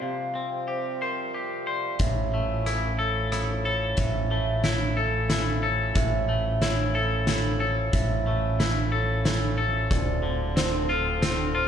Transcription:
Already playing: C3 G3 F4 G4 C5
0.01 C3 F3 F5
0.35 C4
0.68 G4 C5
1.01 A#4 C5
1.34 G4
1.67 C5 D5
1.99 A1 A2 C#4 E4 E5, kick, closed hi-hat
2.34 A3
2.66 E4 C#5, cross-stick, closed hi-hat
2.99 A4
3.32 E4, cross-stick, closed hi-hat
3.65 A4 C#5
3.97 A1 A2 E5, kick, closed hi-hat
4.31 A3
4.63 E4 C#5, snare, closed hi-hat
4.96 A4
5.30 E4, snare, closed hi-hat
5.63 A4 C#5
5.95 A1 A2 E5, kick, closed hi-hat
6.29 A3
6.61 E4 C#5, snare, closed hi-hat
6.94 A4
7.27 E4, snare, closed hi-hat
7.60 A4 C#5
7.93 A1 A2 E5, kick, closed hi-hat
8.27 A3
8.59 E4 C#5, snare, closed hi-hat
8.92 A4
9.25 E4, snare, closed hi-hat
9.57 A4 C#5
9.91 D1 D2 D3 C4 F4 D5, kick, closed hi-hat
10.23 D3
10.56 C4 C5, snare, closed hi-hat
10.89 F4 A4
11.22 C4, snare, closed hi-hat
11.55 F4 C5

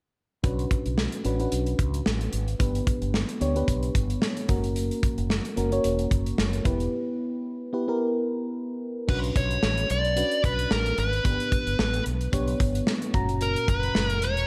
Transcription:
0.43 B1 C#4 D4 F#4 B4, kick, closed hi-hat
0.59 closed hi-hat
0.71 kick, closed hi-hat
0.86 B1, closed hi-hat
0.98 snare
1.12 closed hi-hat
1.25 A1 C#4 D4 F#4 B4, closed hi-hat
1.39 C#4 D4 F#4 B4, closed hi-hat
1.52 B1, closed hi-hat
1.66 closed hi-hat
1.79 C#2, kick, closed hi-hat
1.94 closed hi-hat
2.06 A1, snare
2.21 closed hi-hat
2.33 G#1, closed hi-hat
2.48 closed hi-hat
2.59 G1 B3 D4 G4 B4, kick, closed hi-hat
2.75 closed hi-hat
2.87 kick, closed hi-hat
3.02 G1, closed hi-hat
3.14 snare
3.29 closed hi-hat
3.40 D2 B3 D4 G4 C#5, closed hi-hat
3.55 B3 D4 G4 B4, closed hi-hat
3.68 B1, kick, closed hi-hat
3.83 closed hi-hat
3.95 G1, kick, closed hi-hat
4.10 closed hi-hat
4.22 snare
4.37 closed hi-hat
4.48 F#1 A#3 C#4 F#4 A#4, kick, closed hi-hat
4.64 closed hi-hat
4.76 closed hi-hat
4.91 closed hi-hat
5.03 kick, closed hi-hat
5.18 F#1, closed hi-hat
5.30 snare
5.45 closed hi-hat
5.57 F#1 A#3 C#4 F#4 A#4, closed hi-hat
5.71 A#3 C#4 F#4 C#5, closed hi-hat
5.84 E1, closed hi-hat
5.99 closed hi-hat
6.11 F#1, kick, closed hi-hat
6.26 closed hi-hat
6.38 F#1, snare
6.53 closed hi-hat
6.64 E1 B3 E4 G4 B4, kick, closed hi-hat
6.80 closed hi-hat
7.73 B3 E4 G4 B4
7.88 B3 E4 G4 A#4
9.08 B1 C#4 D4 F#4 B4, kick, crash
9.24 closed hi-hat
9.36 B1 C#5, kick, closed hi-hat
9.51 closed hi-hat
9.63 A1, snare
9.77 closed hi-hat
9.90 B1 D5, closed hi-hat
10.05 closed hi-hat
10.16 C#4 D4 F#4 B4, closed hi-hat
10.31 closed hi-hat
10.44 B1 B4, kick, closed hi-hat
10.59 closed hi-hat
10.71 A1 A#4, snare
10.86 closed hi-hat
10.98 G#1 B4, closed hi-hat
11.13 closed hi-hat
11.24 G1 B3 D4 G4 B4, kick, closed hi-hat
11.40 closed hi-hat
11.52 kick, closed hi-hat
11.67 G1, closed hi-hat
11.79 A1, snare
11.94 closed hi-hat
12.06 B1, closed hi-hat
12.21 closed hi-hat
12.32 B1 B3 D4 G4 C#5, kick, closed hi-hat
12.48 closed hi-hat
12.60 G1, kick, closed hi-hat
12.75 closed hi-hat
12.87 snare
13.02 closed hi-hat
13.13 F#1 A#2 C#4 F#4 A#5, kick, closed hi-hat
13.29 closed hi-hat
13.41 A#4, closed hi-hat
13.56 closed hi-hat
13.68 F#1 B4, kick, closed hi-hat
13.83 closed hi-hat
13.95 F#1, snare
14.09 A#4, closed hi-hat
14.22 E1 C#5, closed hi-hat
14.37 closed hi-hat

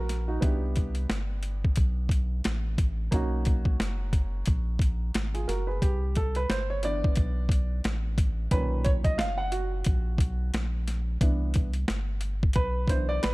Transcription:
Already playing: A#1 A#3 C#4 F#4 A#4
0.09 snare, closed hi-hat
0.28 D#4 F#4
0.41 C2 B3 D4 E4 G4, kick, closed hi-hat
0.76 kick, closed hi-hat
0.95 closed hi-hat
1.10 G1, snare, closed hi-hat
1.43 closed hi-hat
1.65 kick
1.76 B1, kick, closed hi-hat
2.09 kick, closed hi-hat
2.44 A1, snare, closed hi-hat
2.78 kick, closed hi-hat
3.11 B1 A#3 C#4 D#4 F#4, kick, closed hi-hat
3.45 kick, closed hi-hat
3.65 kick
3.80 F#1, snare, closed hi-hat
4.13 kick, closed hi-hat
4.46 A#1, kick, closed hi-hat
4.79 kick, closed hi-hat
5.14 G#1, snare, closed hi-hat
5.34 F4 G#4, closed hi-hat
5.48 F#1 F#4 A#4, snare, closed hi-hat
5.67 G#4 B4
5.82 C2 G4, kick, closed hi-hat
6.15 A4, kick, closed hi-hat
6.35 B4, closed hi-hat
6.50 G1 C5, snare, closed hi-hat
6.70 C#5
6.83 E3 B3 D4 D5, closed hi-hat
7.04 kick
7.16 B1, kick, closed hi-hat
7.49 kick, closed hi-hat
7.84 A1, snare, closed hi-hat
8.18 kick, closed hi-hat
8.51 B1 A#2 D#3 C#4 B4, kick, closed hi-hat
8.85 C#5, kick, closed hi-hat
9.04 D#5, kick, closed hi-hat
9.18 F#1 F5, snare, closed hi-hat
9.38 F#5
9.52 F#4, closed hi-hat
9.84 A#1, kick, closed hi-hat
10.18 B1, kick, closed hi-hat
10.54 A#1, snare, closed hi-hat
10.88 snare, closed hi-hat
11.21 C2 E3 B3 D4, kick, closed hi-hat
11.54 kick, closed hi-hat
11.74 closed hi-hat
11.88 G1, snare, closed hi-hat
12.21 closed hi-hat
12.43 kick
12.53 B1 B4, kick, closed hi-hat
12.88 E3 B3 D4 C5, kick, closed hi-hat
13.09 D5
13.23 A1 B4, snare, closed hi-hat

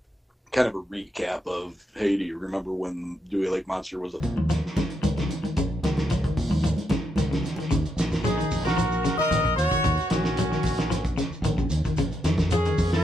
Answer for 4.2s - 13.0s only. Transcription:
Already playing: D#3
4.23 A#2, kick, closed hi-hat, low conga, shekere
4.36 D#2 F3, high conga
4.49 F3, snare, closed hi-hat, shekere
4.66 snare
4.76 C#3, kick, snare, closed hi-hat, high conga, shekere
4.90 closed hi-hat
5.03 C#2 D#3, closed hi-hat, high conga, shekere
5.17 C#3, snare, closed hi-hat
5.29 closed hi-hat, low conga, shekere
5.43 D#3, closed hi-hat, high conga
5.57 A#1 C#3, kick, closed hi-hat, shekere
5.83 C#2 D#3, snare, closed hi-hat, high conga, shekere
5.97 snare, closed hi-hat, high conga
6.10 F3, kick, snare, closed hi-hat, shekere
6.24 D#3, kick, closed hi-hat
6.37 A#2, kick, open hi-hat, low conga, shekere
6.50 D#2 F3, high conga
6.62 F3, closed hi-hat, high conga, shekere
6.77 closed hi-hat, high conga
6.89 C#3, kick, snare, closed hi-hat, high conga, shekere
7.16 C#2 D#3, snare, closed hi-hat, high conga, shekere
7.31 C#3, snare, closed hi-hat
7.43 snare, closed hi-hat, low conga, shekere
7.56 D#3, closed hi-hat, low conga
7.61 snare
7.71 D#2 C#3, kick, closed hi-hat, shekere
7.85 closed hi-hat, shekere
7.97 A#1, snare, closed hi-hat, shekere
8.12 kick, snare, closed hi-hat, shekere
8.24 F#3 D#4 G#4, snare, closed hi-hat, shekere
8.38 D#3, closed hi-hat, shekere
8.51 A#1, kick, open hi-hat, shekere
8.63 F3 F#4 A#4, snare, shekere
8.77 F3, closed hi-hat, shekere
8.92 shekere
9.04 C#3, snare, closed hi-hat, shekere
9.18 A#4 D#5, muted fingered electric bass stroke, snare, shekere
9.31 A#1 D#3, snare, closed hi-hat, shekere
9.45 muted clean electric guitar stroke, kick, shekere
9.56 D#2 F#4 C#5, closed hi-hat, shekere
9.71 D#3, kick, closed hi-hat, shekere
9.84 D#2, muted clean electric guitar stroke, kick, closed hi-hat, shekere
9.97 closed hi-hat, shekere
10.09 A#1 D#3 C#4 F#4, snare, closed hi-hat, shekere
10.24 snare, shekere
10.37 F#3, closed hi-hat, shekere
10.52 D#3, snare, shekere
10.63 A#1, kick, snare, open hi-hat, shekere
10.78 F3, snare, closed hi-hat, shekere
10.90 F3, snare, closed hi-hat, shekere
11.05 kick, closed hi-hat, shekere
11.18 C#3, snare, closed hi-hat, shekere
11.30 muted fingered electric bass stroke, shekere
11.42 A#1 D#3, closed hi-hat, shekere
11.58 C#3, kick, shekere
11.70 D#2, closed hi-hat, shekere
11.84 D#3, kick, closed hi-hat, shekere
11.97 A#1 C#3, kick, closed hi-hat, shekere
12.11 closed hi-hat, shekere
12.24 F2 D#3, snare, closed hi-hat, shekere
12.38 kick, snare, closed hi-hat, shekere
12.51 F3 C#4 G#4, closed hi-hat, shekere
12.65 D#3, closed hi-hat, shekere
12.78 F2, kick, open hi-hat, shekere
12.93 F3 F4 A#4, snare, shekere

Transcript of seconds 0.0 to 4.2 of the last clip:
kind of a recap of hey, do you remember when Dewey Lake Monster was a